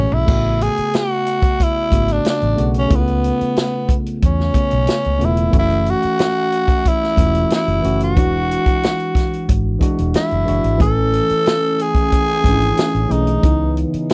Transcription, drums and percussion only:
0.12 floor tom medium
0.28 kick loud
0.28 crash medium
0.61 closed hi-hat medium
0.77 closed hi-hat soft
0.94 snare loud
0.94 closed hi-hat medium
1.26 closed hi-hat medium
1.42 kick medium
1.42 closed hi-hat soft
1.60 kick medium
1.60 closed hi-hat medium
1.92 kick medium
1.92 closed hi-hat medium
2.08 closed hi-hat soft
2.25 snare medium
2.25 closed hi-hat medium
2.41 closed hi-hat soft
2.58 closed hi-hat medium
2.74 closed hi-hat soft
2.90 kick loud
2.90 closed hi-hat medium
3.07 closed hi-hat soft
3.24 closed hi-hat medium
3.41 closed hi-hat soft
3.56 snare loud
3.56 closed hi-hat medium
3.89 kick medium
3.89 closed hi-hat medium
4.06 closed hi-hat soft
4.22 kick medium
4.22 closed hi-hat medium
4.40 snare soft
4.54 kick medium
4.54 closed hi-hat medium
4.71 closed hi-hat medium
4.87 snare medium
4.87 closed hi-hat medium
5.04 closed hi-hat soft
5.21 closed hi-hat medium
5.37 closed hi-hat medium
5.53 kick loud
5.53 closed hi-hat medium
5.70 closed hi-hat soft
5.86 closed hi-hat medium
6.03 closed hi-hat soft
6.19 snare loud
6.19 closed hi-hat medium
6.52 closed hi-hat medium
6.68 kick medium
6.68 closed hi-hat soft
6.86 kick medium
6.86 closed hi-hat medium
7.04 snare soft
7.17 kick medium
7.17 closed hi-hat medium
7.35 closed hi-hat soft
7.50 snare medium
7.50 closed hi-hat medium
7.68 closed hi-hat soft
7.84 closed hi-hat medium
8.00 closed hi-hat soft
8.17 kick loud
8.17 closed hi-hat medium
8.51 closed hi-hat medium
8.66 kick medium
8.66 closed hi-hat soft
8.83 snare loud
8.83 closed hi-hat medium
9.00 closed hi-hat soft
9.15 kick medium
9.15 snare soft
9.15 closed hi-hat medium
9.33 closed hi-hat soft
9.49 kick medium
9.49 closed hi-hat medium
9.81 kick medium
9.81 closed hi-hat medium
9.98 closed hi-hat soft
10.14 snare loud
10.14 closed hi-hat medium
10.31 closed hi-hat soft
10.48 closed hi-hat medium
10.64 closed hi-hat soft
10.80 kick loud
10.80 closed hi-hat medium
11.13 closed hi-hat medium
11.29 closed hi-hat soft
11.46 snare loud
11.46 closed hi-hat medium
11.79 closed hi-hat medium
11.95 kick medium
11.95 closed hi-hat soft
12.12 kick medium
12.12 closed hi-hat medium
12.28 closed hi-hat soft
12.44 kick medium
12.44 closed hi-hat medium
12.61 closed hi-hat soft
12.77 snare loud
12.77 closed hi-hat medium
12.95 closed hi-hat soft
13.11 closed hi-hat medium
13.27 closed hi-hat medium
13.43 kick loud
13.43 closed hi-hat medium
13.77 closed hi-hat medium
13.94 closed hi-hat soft
14.10 closed hi-hat medium

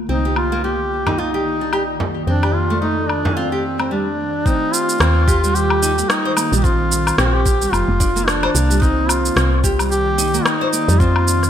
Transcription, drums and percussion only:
0.36 low woodblock medium
1.07 frame drum medium
1.07 low woodblock medium
1.73 low woodblock medium
2.00 frame drum medium
2.43 low woodblock medium
3.10 low woodblock medium
3.25 frame drum medium
3.80 low woodblock medium
4.46 kick loud
4.46 cabasa soft
4.74 cabasa medium
4.89 cabasa soft
5.00 cross-stick loud
5.00 cabasa soft
5.00 low woodblock medium
5.28 kick loud
5.28 cabasa medium
5.44 cabasa soft
5.55 cabasa soft
5.70 low woodblock medium
5.83 cabasa medium
5.99 cabasa soft
6.10 cross-stick loud
6.10 cabasa soft
6.37 cabasa medium
6.37 low woodblock medium
6.53 cabasa soft
6.64 kick loud
6.64 cabasa soft
6.92 cabasa medium
7.07 cross-stick soft
7.07 cabasa soft
7.07 low woodblock medium
7.18 cross-stick loud
7.18 cabasa soft
7.46 kick loud
7.46 cabasa medium
7.62 cabasa soft
7.73 cabasa soft
7.73 low woodblock medium
8.00 kick loud
8.00 cabasa medium
8.17 cabasa soft
8.28 cross-stick loud
8.28 cabasa soft
8.43 low woodblock medium
8.55 cabasa medium
8.71 cabasa soft
8.82 kick loud
8.82 cabasa soft
9.09 cabasa medium
9.09 low woodblock medium
9.26 cabasa soft
9.37 cross-stick loud
9.37 cabasa soft
9.64 kick loud
9.64 cabasa medium
9.79 cabasa soft
9.79 low woodblock medium
9.92 cabasa soft
10.19 cabasa medium
10.34 cabasa soft
10.46 cross-stick loud
10.46 cabasa soft
10.46 low woodblock medium
10.73 cabasa medium
10.89 cabasa soft
11.00 kick loud
11.00 cabasa soft
11.16 low woodblock medium
11.28 cabasa medium
11.43 cross-stick soft
11.43 cabasa soft

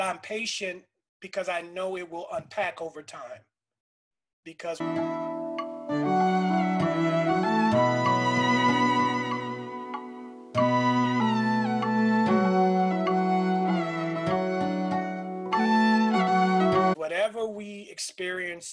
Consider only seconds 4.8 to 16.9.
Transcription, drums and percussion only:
4.98 low woodblock soft
5.58 high woodblock medium
6.20 low woodblock soft
6.82 high woodblock medium
7.45 low woodblock soft
8.06 high woodblock medium
8.69 low woodblock medium
9.31 high woodblock medium
9.94 high woodblock soft
9.94 low woodblock soft
10.58 high woodblock medium
11.20 low woodblock soft
11.82 high woodblock medium
12.45 low woodblock soft
13.07 high woodblock medium
13.69 low woodblock medium
14.31 high woodblock medium
14.92 low woodblock soft
15.53 high woodblock medium
16.14 low woodblock medium
16.75 high woodblock medium

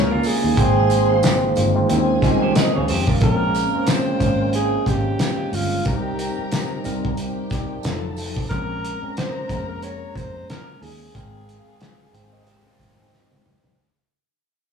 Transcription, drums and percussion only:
0.23 open hi-hat loud
0.23 tambourine medium
0.57 kick loud
0.57 closed hi-hat loud
0.90 closed hi-hat medium
0.90 tambourine medium
1.23 snare loud
1.23 closed hi-hat medium
1.23 tambourine medium
1.56 closed hi-hat medium
1.56 tambourine soft
1.89 closed hi-hat medium
1.89 tambourine medium
2.22 kick medium
2.22 snare soft
2.22 closed hi-hat medium
2.22 tambourine soft
2.56 snare loud
2.56 closed hi-hat medium
2.56 tambourine medium
2.88 open hi-hat medium
2.88 tambourine medium
3.07 kick loud
3.21 kick loud
3.21 closed hi-hat medium
3.54 closed hi-hat medium
3.54 tambourine medium
3.87 snare loud
3.87 closed hi-hat loud
3.87 tambourine loud
4.20 kick medium
4.20 closed hi-hat medium
4.20 tambourine soft
4.53 closed hi-hat medium
4.53 tambourine soft
4.86 kick medium
4.86 snare soft
4.86 closed hi-hat medium
4.86 tambourine soft
5.19 snare loud
5.19 closed hi-hat loud
5.19 tambourine medium
5.53 open hi-hat medium
5.53 tambourine medium
5.85 kick loud
5.85 closed hi-hat medium
5.85 tambourine soft
6.19 closed hi-hat medium
6.19 tambourine medium
6.52 snare loud
6.52 closed hi-hat loud
6.52 tambourine medium
6.84 closed hi-hat medium
6.84 tambourine soft
7.05 kick medium
7.17 closed hi-hat medium
7.17 tambourine soft
7.50 kick loud
7.50 snare soft
7.50 closed hi-hat medium
7.50 tambourine soft
7.83 snare loud
7.83 closed hi-hat medium
7.83 tambourine medium
8.17 open hi-hat medium
8.17 tambourine soft
8.37 kick loud
8.51 kick loud
8.51 closed hi-hat medium
8.85 closed hi-hat medium
9.17 snare loud
9.17 closed hi-hat medium
9.49 kick medium
9.49 closed hi-hat medium
9.82 closed hi-hat medium
10.16 kick medium
10.16 closed hi-hat medium
10.50 snare loud
10.50 closed hi-hat loud
10.83 open hi-hat medium
11.15 kick loud
11.15 closed hi-hat medium
11.49 closed hi-hat medium
11.81 snare loud
11.81 closed hi-hat medium
12.14 closed hi-hat medium
12.47 closed hi-hat medium
12.79 kick medium
12.79 closed hi-hat medium
13.13 snare medium
13.32 high tom medium
13.46 mid tom loud
13.64 floor tom medium

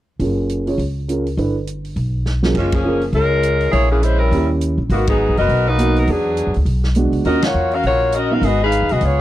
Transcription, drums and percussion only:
0.20 open hi-hat soft
0.49 closed hi-hat soft
0.67 open hi-hat soft
0.79 open hi-hat soft
1.09 closed hi-hat soft
1.26 open hi-hat soft
1.38 open hi-hat soft
1.67 closed hi-hat soft
1.85 open hi-hat soft
1.96 open hi-hat soft
2.26 snare soft
2.43 snare medium
2.55 kick medium
2.55 crash medium
2.72 kick medium
2.72 ride medium
3.01 open hi-hat soft
3.13 open hi-hat soft
3.43 closed hi-hat medium
3.60 open hi-hat soft
3.73 open hi-hat soft
4.03 closed hi-hat soft
4.32 open hi-hat soft
4.61 closed hi-hat soft
4.90 open hi-hat soft
5.07 kick medium
5.07 ride medium
5.37 open hi-hat soft
5.49 open hi-hat soft
5.79 closed hi-hat medium
5.96 open hi-hat soft
6.07 open hi-hat soft
6.37 closed hi-hat soft
6.54 open hi-hat soft
6.66 open hi-hat soft
6.84 snare soft
6.95 closed hi-hat soft
7.13 open hi-hat soft
7.25 open hi-hat soft
7.42 snare medium
7.42 ride medium
7.71 open hi-hat soft
7.83 open hi-hat soft
8.12 closed hi-hat soft
8.43 open hi-hat soft
8.72 closed hi-hat soft
8.89 open hi-hat soft
9.01 open hi-hat soft

